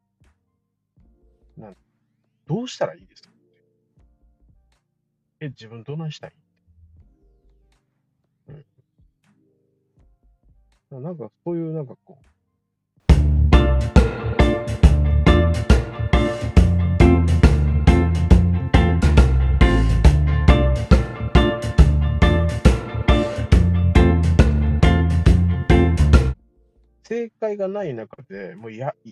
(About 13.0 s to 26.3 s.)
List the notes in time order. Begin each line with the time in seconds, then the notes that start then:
13.09 D2, kick, closed hi-hat
13.37 D2 A2
13.52 C2 A3 D4 F4 A4 D5, kick, closed hi-hat
13.79 D2 A2, closed hi-hat
13.96 kick, cross-stick, closed hi-hat
14.23 D2 A2
14.39 A3 D4 F4 A4 D5, kick, closed hi-hat
14.67 D2 A2, closed hi-hat
14.83 D2, kick, closed hi-hat
15.11 D2 A2
15.27 E2 A3 D4 F4 A4 D5, kick, closed hi-hat
15.54 D2 A2, closed hi-hat
15.70 kick, cross-stick, closed hi-hat
15.99 D2 A2
16.13 A3 D4 F4 A4 D5, kick, open hi-hat
16.41 D2 A2, closed hi-hat
16.56 F2, kick, closed hi-hat
16.85 F2 C3
17.00 E2 A3 C4 F4 A4, kick, closed hi-hat
17.28 F2 C3, closed hi-hat
17.43 D2, kick, cross-stick, closed hi-hat
17.72 F2 C3
17.87 E2 A3 C4 F4 A4, kick, closed hi-hat
18.15 F2 C3, closed hi-hat
18.30 F2, kick, closed hi-hat
18.60 F2 C3
18.74 E2 A3 C4 F4 A4, kick, closed hi-hat
19.02 D2 F2 C3, cross-stick, closed hi-hat
19.17 C2, kick, cross-stick, closed hi-hat
19.47 F2 C3
19.61 A1 A3 C4 F4 A4, kick, open hi-hat
19.89 F2 C3, closed hi-hat
20.04 D2, kick, closed hi-hat
20.33 D2 A2
20.48 C2 A3 D4 F4 A4 D5, kick, closed hi-hat
20.76 D2 A2, closed hi-hat
20.91 kick, cross-stick, closed hi-hat
21.20 D2 A2
21.35 A3 D4 F4 A4 D5, kick, closed hi-hat
21.62 D2 A2, closed hi-hat
21.78 D2, kick, closed hi-hat
22.07 D2 A2
22.22 E2 A3 D4 F4 A4 D5, kick, closed hi-hat
22.49 D2 A2, closed hi-hat
22.65 kick, cross-stick, closed hi-hat
22.94 D2 A2
23.08 A3 D4 F4 A4 D5, kick, open hi-hat
23.36 D2 A2, closed hi-hat
23.52 F2, kick, closed hi-hat
23.82 F2 C3
23.95 E2 A3 C4 F4 A4, kick, closed hi-hat
24.23 F2 C3, closed hi-hat
24.39 D2, kick, cross-stick, closed hi-hat
24.67 F2 C3
24.83 E2 A3 C4 F4 A4, kick, closed hi-hat
25.10 F2 C3, closed hi-hat
25.26 F2, kick, closed hi-hat
25.54 F2 C3
25.70 E2 A3 C4 F4 A4, kick, closed hi-hat
25.97 D2 F2 C3, closed hi-hat
26.13 C2, kick, cross-stick, closed hi-hat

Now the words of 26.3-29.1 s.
正解がない中で、もうや、